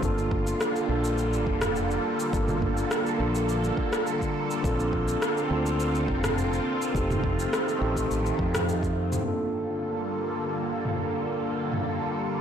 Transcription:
0.00 0.53 G1 loud
0.00 6.91 D3 medium
0.00 4.60 G3 medium
0.00 0.85 A#3 medium
0.00 6.91 A#3 medium
0.00 0.85 D4 medium
0.00 4.60 F4 medium
0.00 0.86 F4 medium
0.00 6.91 A4 medium
0.00 kick loud
0.00 shaker medium
0.05 0.87 A4 medium
0.18 shaker soft
0.31 kick loud
0.47 shaker medium
0.61 cross-stick medium
0.61 shaker soft
0.76 shaker soft
0.87 1.47 A#1 loud
0.87 2.29 A#3 medium
0.87 2.30 D4 medium
0.87 2.30 F4 medium
0.91 2.31 A4 medium
1.04 shaker medium
1.18 shaker medium
1.33 shaker soft
1.47 1.97 F1 medium
1.47 kick medium
1.61 cross-stick medium
1.61 mid tom medium
1.61 shaker medium
1.76 shaker medium
1.91 shaker soft
2.20 shaker medium
2.31 2.84 G1 medium
2.31 3.15 A#3 medium
2.31 3.16 D4 medium
2.31 3.17 F4 medium
2.31 kick loud
2.31 shaker medium
2.36 3.18 A4 medium
2.48 mid tom medium
2.48 shaker soft
2.62 kick loud
2.77 shaker medium
2.91 cross-stick medium
2.91 shaker soft
3.06 shaker soft
3.18 3.70 A#1 loud
3.18 4.60 A#3 medium
3.18 4.61 D4 medium
3.18 4.62 F4 medium
3.23 4.62 A4 medium
3.35 shaker medium
3.49 shaker medium
3.64 shaker soft
3.77 kick medium
3.93 cross-stick medium
3.93 shaker medium
4.07 shaker medium
4.21 kick medium
4.21 shaker soft
4.51 shaker medium
4.62 5.15 A#1 loud
4.62 5.46 C4 medium
4.62 9.22 C4 medium
4.62 5.47 D4 medium
4.62 9.22 F4 medium
4.62 5.48 F4 medium
4.62 kick loud
4.62 shaker soft
4.67 5.49 A4 medium
4.80 shaker soft
4.93 kick medium
5.08 shaker medium
5.22 cross-stick medium
5.22 shaker soft
5.37 shaker soft
5.48 6.10 D2 loud
5.48 6.90 C4 medium
5.48 6.91 D4 medium
5.48 6.92 F4 medium
5.53 6.93 A4 medium
5.66 shaker medium
5.80 shaker medium
5.95 shaker soft
6.08 6.59 F1 medium
6.08 kick medium
6.24 cross-stick medium
6.24 mid tom medium
6.24 shaker medium
6.38 shaker medium
6.53 shaker soft
6.82 shaker medium
6.92 7.45 F1 loud
6.92 9.23 D#3 medium
6.92 9.23 F3 medium
6.92 9.23 A3 medium
6.92 7.77 C4 medium
6.92 7.78 D#4 medium
6.92 7.79 G4 medium
6.92 kick loud
6.92 shaker soft
6.97 7.79 A4 medium
7.11 mid tom medium
7.11 shaker soft
7.24 kick medium
7.39 shaker medium
7.53 cross-stick medium
7.53 shaker medium
7.68 shaker soft
7.79 8.10 A1 loud
7.79 9.21 C4 medium
7.79 9.22 D#4 medium
7.79 9.23 G4 medium
7.84 9.24 A4 medium
7.96 kick medium
7.96 shaker medium
8.11 8.30 A1 medium
8.11 shaker soft
8.26 shaker soft
8.39 9.18 F2 medium
8.39 kick medium
8.55 cross-stick medium
8.55 mid tom medium
8.55 shaker medium
8.69 shaker medium
8.83 kick medium
8.83 shaker soft
9.12 mid tom medium
9.12 shaker medium
9.23 12.41 G2 medium
9.23 12.41 D3 medium
9.23 12.41 G3 medium
9.23 12.41 A#3 medium
9.23 12.41 D4 medium
9.23 12.41 F4 medium
9.23 12.41 A4 medium
9.28 12.41 A4 medium
10.86 mid tom medium
11.72 mid tom soft

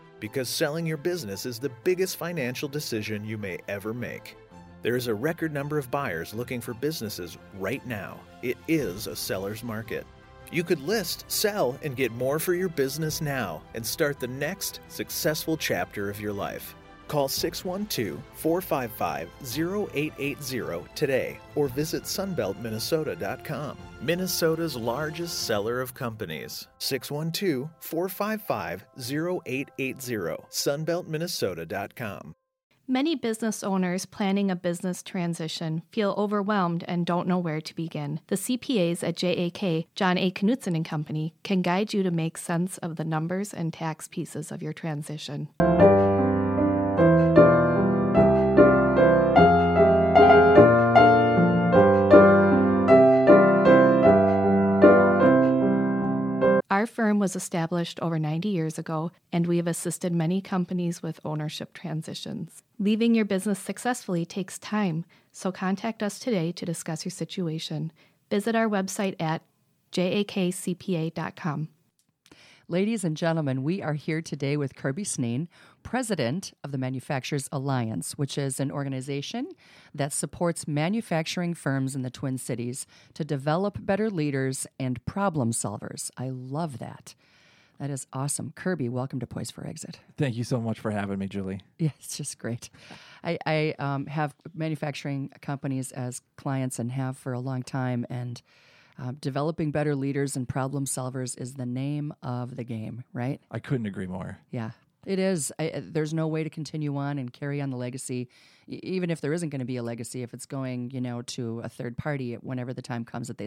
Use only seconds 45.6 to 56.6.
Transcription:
45.60 45.75 D2 medium
45.60 45.76 D3 soft
45.60 45.77 F3 medium
45.60 45.76 E4 medium
45.60 45.80 A4 medium
45.60 45.76 C5 medium
45.60 45.79 F5 medium
45.78 46.93 G2 medium
45.78 46.94 G4 medium
45.78 47.00 D5 medium
46.18 46.94 C4 soft
46.58 46.95 D4 medium
46.97 48.13 E2 medium
46.97 47.35 E4 medium
46.97 47.34 C5 medium
47.36 48.14 B2 soft
47.36 48.12 F4 medium
47.36 48.18 D5 medium
47.76 48.14 G3 soft
48.15 49.33 C2 medium
48.15 48.53 G4 medium
48.15 48.56 E5 medium
48.56 49.34 C3 soft
48.56 48.94 F4 medium
48.56 48.94 D5 medium
48.96 49.35 E3 soft
48.96 49.35 E4 medium
48.96 49.38 C5 medium
49.36 50.53 F2 medium
49.36 49.75 G#4 medium
49.36 49.78 F5 medium
49.76 50.54 G#3 soft
49.76 50.14 G4 soft
49.76 50.17 E5 medium
50.15 50.56 C4 medium
50.15 50.23 G#4 medium
50.15 50.23 F5 medium
50.22 50.30 G5 medium
50.29 50.55 G#4 medium
50.29 50.57 F5 medium
50.55 51.71 A#2 medium
50.55 50.94 F4 medium
50.55 50.96 D5 medium
50.95 51.72 D4 soft
50.95 51.71 A4 medium
50.95 51.76 F5 medium
51.37 51.74 F3 medium
51.72 52.86 G2 medium
51.72 52.10 G4 medium
51.72 52.13 C5 medium
52.11 52.87 G3 soft
52.11 52.85 F4 medium
52.11 52.90 D5 medium
52.52 52.88 C4 medium
52.88 53.64 C3 medium
52.88 53.25 G4 medium
52.88 53.28 E5 medium
53.27 54.02 G3 soft
53.27 53.64 F4 medium
53.27 53.66 D5 medium
53.65 54.03 C3 medium
53.65 54.02 E4 medium
53.65 54.05 C5 medium
54.03 55.18 G2 medium
54.03 54.78 G4 medium
54.03 54.83 E5 medium
54.44 55.19 G3 soft
54.82 55.20 B3 medium
54.82 55.19 F4 medium
54.82 55.18 D5 medium
55.20 56.00 C3 medium
55.20 56.61 E4 soft
55.20 56.40 C5 medium
55.61 56.40 G3 soft
56.02 56.61 C3 medium
56.41 56.61 G3 soft
56.41 56.61 C5 medium

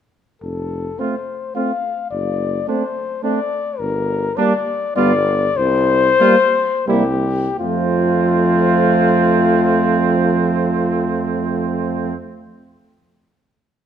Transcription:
0.42 0.90 F1 soft
0.42 1.01 A4 soft
0.99 1.15 A3 soft
0.99 1.15 C4 soft
0.99 1.15 F4 soft
0.99 1.55 C5 soft
1.55 1.71 A3 soft
1.55 1.72 C4 soft
1.55 1.71 F4 soft
1.55 2.10 F5 medium
2.11 2.59 F#1 soft
2.11 2.67 D5 medium
2.67 2.83 A3 soft
2.67 2.83 C4 soft
2.67 2.84 D4 soft
2.67 3.23 C5 medium
3.23 3.39 A3 soft
3.23 3.39 C4 soft
3.23 3.39 D4 soft
3.23 3.81 D5 medium
3.79 4.28 G1 medium
3.79 4.39 A#4 medium
4.37 4.54 G3 medium
4.37 4.53 A#3 medium
4.37 4.53 D4 medium
4.37 4.95 D5 medium
4.96 5.47 G1 medium
4.96 5.12 G3 medium
4.96 5.12 B3 medium
4.96 5.12 F4 medium
4.96 5.58 D5 medium
5.57 6.10 C2 medium
5.57 6.88 C5 loud
6.19 6.36 G3 medium
6.19 6.37 A#3 medium
6.19 6.35 F4 medium
6.87 7.48 C2 medium
6.87 7.03 G3 medium
6.87 7.04 A#3 medium
6.87 7.04 E4 medium
6.87 7.58 G4 medium
7.59 12.14 F2 medium
7.59 12.14 F3 medium
7.59 12.14 A3 medium
7.59 12.14 C4 medium
7.59 12.14 F4 medium

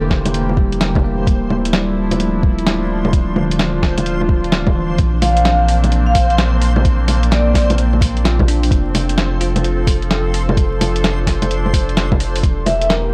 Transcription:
0.00 1.25 E1 medium
0.00 1.21 D3 medium
0.00 1.23 E3 medium
0.00 1.05 A#3 medium
0.00 1.23 A#3 medium
0.00 1.23 G4 medium
0.00 12.41 C5 medium
0.10 kick medium
0.10 snare medium
0.26 closed hi-hat medium
0.26 low bongo medium
0.34 closed hi-hat medium
0.49 low bongo soft
0.57 1.46 G3 medium
0.57 kick loud
0.72 closed hi-hat soft
0.81 snare loud
0.81 closed hi-hat medium
0.95 kick loud
0.95 low bongo medium
1.05 1.47 A#3 medium
1.27 4.97 D1 medium
1.27 4.95 F3 medium
1.27 8.67 D4 medium
1.27 3.11 E4 medium
1.27 kick loud
1.27 closed hi-hat medium
1.50 low bongo medium
1.65 closed hi-hat medium
1.73 3.07 G3 medium
1.73 snare loud
1.73 closed hi-hat medium
2.11 closed hi-hat medium
2.11 low bongo medium
2.20 3.53 A3 medium
2.20 closed hi-hat medium
2.43 kick loud
2.59 closed hi-hat soft
2.67 snare loud
2.67 closed hi-hat medium
3.05 low bongo medium
3.13 4.97 F4 medium
3.13 kick loud
3.13 closed hi-hat medium
3.36 4.69 D3 medium
3.36 low bongo medium
3.51 closed hi-hat medium
3.59 snare loud
3.59 closed hi-hat medium
3.83 kick medium
3.83 snare medium
3.98 closed hi-hat medium
3.98 low bongo medium
4.06 closed hi-hat medium
4.21 low bongo soft
4.29 kick loud
4.44 closed hi-hat soft
4.52 snare loud
4.52 closed hi-hat medium
4.67 kick loud
4.67 low bongo medium
4.76 5.19 E3 medium
4.98 8.69 A#1 medium
4.98 8.67 A#3 medium
4.98 10.53 C4 medium
4.98 kick loud
4.98 closed hi-hat medium
5.22 5.44 F5 medium
5.22 open hi-hat medium
5.22 low bongo medium
5.37 closed hi-hat medium
5.45 6.79 C4 medium
5.45 5.70 F5 medium
5.45 snare loud
5.45 closed hi-hat medium
5.69 open hi-hat medium
5.84 closed hi-hat medium
5.84 low bongo medium
5.92 closed hi-hat soft
6.07 6.12 F5 medium
6.15 6.25 F5 medium
6.15 kick loud
6.15 open hi-hat medium
6.30 closed hi-hat soft
6.38 snare loud
6.38 closed hi-hat medium
6.62 open hi-hat medium
6.76 low bongo medium
6.85 kick loud
6.85 closed hi-hat medium
7.08 open hi-hat medium
7.08 low bongo medium
7.23 closed hi-hat medium
7.31 8.65 A#3 medium
7.31 7.70 D5 medium
7.31 snare loud
7.31 closed hi-hat medium
7.55 kick medium
7.55 snare medium
7.55 open hi-hat medium
7.70 closed hi-hat medium
7.70 low bongo medium
7.78 closed hi-hat soft
7.93 low bongo soft
8.01 kick loud
8.01 open hi-hat medium
8.17 closed hi-hat soft
8.24 8.90 F4 medium
8.24 snare medium
8.24 closed hi-hat medium
8.39 kick loud
8.39 low bongo medium
8.48 8.91 D4 medium
8.48 open hi-hat medium
8.63 open hi-hat soft
8.71 12.41 F1 medium
8.71 12.40 F3 medium
8.71 12.40 A4 medium
8.71 kick loud
8.71 closed hi-hat medium
8.95 open hi-hat medium
8.95 low bongo medium
9.09 closed hi-hat medium
9.18 snare loud
9.18 closed hi-hat medium
9.41 10.74 F4 medium
9.41 open hi-hat medium
9.56 closed hi-hat medium
9.56 low bongo medium
9.64 closed hi-hat medium
9.87 11.21 A4 medium
9.87 kick loud
9.87 open hi-hat medium
10.02 closed hi-hat soft
10.11 snare medium
10.11 closed hi-hat medium
10.34 open hi-hat medium
10.49 low bongo medium
10.56 12.41 D4 medium
10.56 kick loud
10.56 closed hi-hat medium
10.81 open hi-hat medium
10.81 low bongo medium
10.96 closed hi-hat medium
11.04 snare loud
11.04 closed hi-hat medium
11.27 kick medium
11.27 snare medium
11.27 open hi-hat medium
11.42 closed hi-hat medium
11.42 low bongo medium
11.51 closed hi-hat medium
11.66 low bongo soft
11.73 kick medium
11.73 open hi-hat medium
11.89 closed hi-hat soft
11.97 snare loud
11.97 closed hi-hat medium
12.12 kick loud
12.12 low bongo medium
12.20 open hi-hat medium
12.36 open hi-hat soft
12.43 13.13 E1 medium
12.43 13.13 E3 medium
12.43 13.13 A#3 medium
12.43 13.13 G4 medium
12.43 kick loud
12.43 closed hi-hat medium
12.66 12.91 E5 medium
12.66 open hi-hat medium
12.66 low bongo medium
12.82 closed hi-hat medium
12.90 13.13 A#4 medium
12.90 snare loud
12.90 closed hi-hat medium

